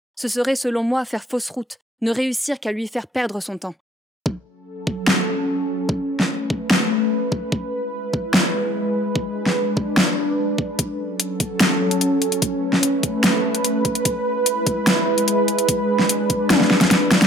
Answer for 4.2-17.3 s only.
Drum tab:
HH |----------------|----------------|----------------|----------------|
SD |--------o-------|---o----o-------|--------o-------|---o----o-------|
T1 |----------------|----------------|----------------|----------------|
BD |o-----o---------|o-----o-------o-|o-----o---------|o-----o-------o-|

HH |x---x-x-x--xx-xx|x---x-x-x--xx-xx|x---x-x-x--xx-xx|x---x-x-x--xx-xx|
SD |--------o-------|---o----o-------|--------o-------|---o----ooooo-oo|
T1 |----------------|----------------|----------------|--------o-------|
BD |o-----o---------|o-----o-------o-|o-----o---------|o-----o----o----|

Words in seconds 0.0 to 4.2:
ce serait selon moi faire fausse route, ne réussir qu'à lui faire perdre son temps.